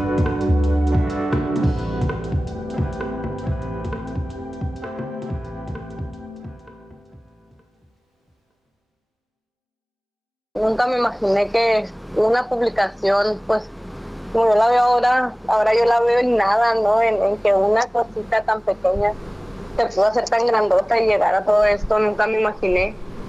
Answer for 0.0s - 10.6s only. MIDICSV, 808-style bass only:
0, 0, Header, 1, 2, 480
1, 0, Start_track
1, 0, Tempo, 458015
1, 1709, Time_signature, 4, 2, 24, 8
1, 11056, End_track
2, 0, Start_track
2, 0, Title_t, "808-style bass"
2, 0, Program_c, 0, 38
2, 0, Note_on_c, 0, 31, 104
2, 500, Note_off_c, 0, 31, 0
2, 507, Note_on_c, 0, 38, 102
2, 977, Note_off_c, 0, 38, 0
2, 1712, Note_on_c, 0, 33, 95
2, 2420, Note_off_c, 0, 33, 0
2, 2433, Note_on_c, 0, 28, 97
2, 2912, Note_on_c, 0, 33, 86
2, 2927, Note_off_c, 0, 28, 0
2, 3380, Note_off_c, 0, 33, 0
2, 3395, Note_on_c, 0, 31, 89
2, 3618, Note_off_c, 0, 31, 0
2, 3633, Note_on_c, 0, 33, 97
2, 4341, Note_off_c, 0, 33, 0
2, 4356, Note_on_c, 0, 28, 97
2, 4822, Note_off_c, 0, 28, 0
2, 5555, Note_on_c, 0, 33, 92
2, 6261, Note_off_c, 0, 33, 0
2, 6274, Note_on_c, 0, 28, 98
2, 6753, Note_on_c, 0, 33, 93
2, 6769, Note_off_c, 0, 28, 0
2, 7220, Note_off_c, 0, 33, 0
2, 7232, Note_on_c, 0, 31, 86
2, 7457, Note_off_c, 0, 31, 0
2, 7473, Note_on_c, 0, 33, 93
2, 8180, Note_off_c, 0, 33, 0
2, 8195, Note_on_c, 0, 28, 92
2, 8661, Note_off_c, 0, 28, 0
2, 9152, Note_on_c, 0, 31, 87
2, 9309, Note_on_c, 0, 36, 81
2, 9325, Note_off_c, 0, 31, 0
2, 9385, Note_off_c, 0, 36, 0
2, 11056, End_track
0, 0, End_of_file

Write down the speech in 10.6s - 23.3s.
Nunca me imaginé que una publicación, pues como yo la veo ahora, ahora yo la veo en nada, ¿no? En, que una cosita tan pequeña se pudo hacer tan grandota y llegar a todo esto, nunca me imaginé,